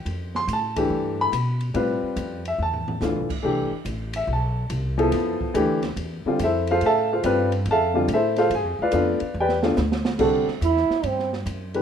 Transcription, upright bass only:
X:1
M:4/4
L:1/8
Q:"Swing" 1/4=142
K:Flyd
V:1 name="Upright bass" clef=bass
F,,2 A,,2 G,,2 B,,2 | A,, z F,,2 E,,2 (3D,, C,, A,,, | C,, z A,,,2 B,,,2 C,,2 | F,, z D,,2 E,, z F,,2 |
A,,2 G,,2 F,,2 A,,2 | (3G,, F,, D,, F,, z E,,2 D,,2 | [K:Clyd] C,, z E,, z G,,2 F,,2 |]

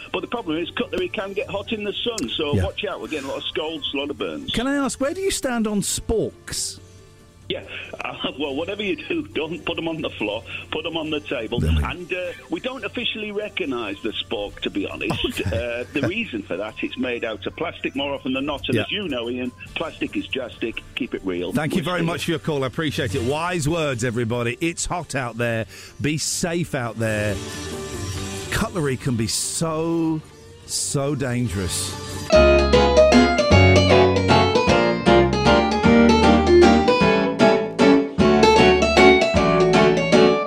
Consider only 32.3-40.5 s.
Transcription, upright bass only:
X:1
M:3/4
L:1/8
Q:"Swing" 1/4=154
K:D
V:1 name="Upright bass" clef=bass
C,,6 | F,,6 | _B,,,2 =C,,2 D,,2 | _E,,6 |
A,,,6 | D,,6 | A,,,6 |]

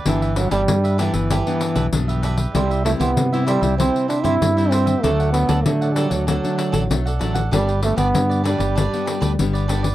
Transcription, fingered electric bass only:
X:1
M:4/4
L:1/16
Q:1/4=96
K:G
V:1 name="Fingered electric bass" clef=bass
G,,,3 G,,, G,,3 G,,,2 z2 B,,, B,,,4 | C,,3 C,, C,3 C,,2 z2 G,, G,,4 | D,,3 D,, D,3 D,,2 z2 A,,, B,,,2 A,,,2 | G,,,3 G,,, G,,3 G,,,2 z2 D,, G,,,4 |]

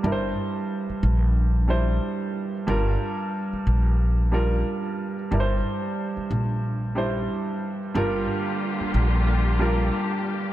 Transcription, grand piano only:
X:1
M:4/4
L:1/8
Q:"Swing 16ths" 1/4=91
K:Gdor
V:1 name="Grand piano"
[G,,G,EBc]3 z2 [G,,G,Ec]2 z | [G,,G,FB]3 z2 [G,,G,FB]2 z | [G,,G,EBc]3 z2 [G,,G,Ec]2 z | [G,,G,FB]3 z2 [G,,G,FB]2 z |]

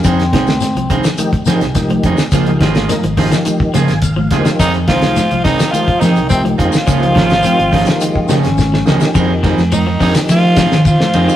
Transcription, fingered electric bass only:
X:1
M:4/4
L:1/16
Q:1/4=106
K:Fm
V:1 name="Fingered electric bass" clef=bass
F,,2 C,,2 z C,,2 z3 F, C,,3 F,, z | D,,2 A,,,2 z A,,,2 z3 D, A,,,3 D,, z | F,,2 C,,2 z C,,2 z3 F, C,,3 F,, z | D,,2 A,,,2 z A,,,2 z3 D, A,,,3 D,, z |
F,,3 F,,3 F,, z F,3 E,2 z F,, z |]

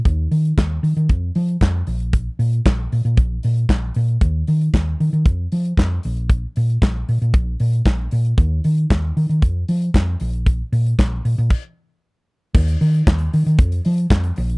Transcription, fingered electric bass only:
X:1
M:4/4
L:1/16
Q:1/4=115
K:Ebmix
V:1 name="Fingered electric bass" clef=bass
E,,2 E,2 E,,2 E, E, F,,2 F,2 F,,2 B,,,2- | B,,,2 B,,2 B,,,2 B,, B,, B,,,2 B,,2 B,,,2 B,,2 | E,,2 E,2 E,,2 E, E, F,,2 F,2 F,,2 B,,,2- | B,,,2 B,,2 B,,,2 B,, B,, B,,,2 B,,2 B,,,2 B,,2 |
E,,2 E,2 E,,2 E, E, F,,2 F,2 F,,2 B,,,2- | B,,,2 B,,2 B,,,2 B,, B,, z8 | E,,2 E,2 E,,2 E, E, F,,2 F,2 F,,2 B,,,2 |]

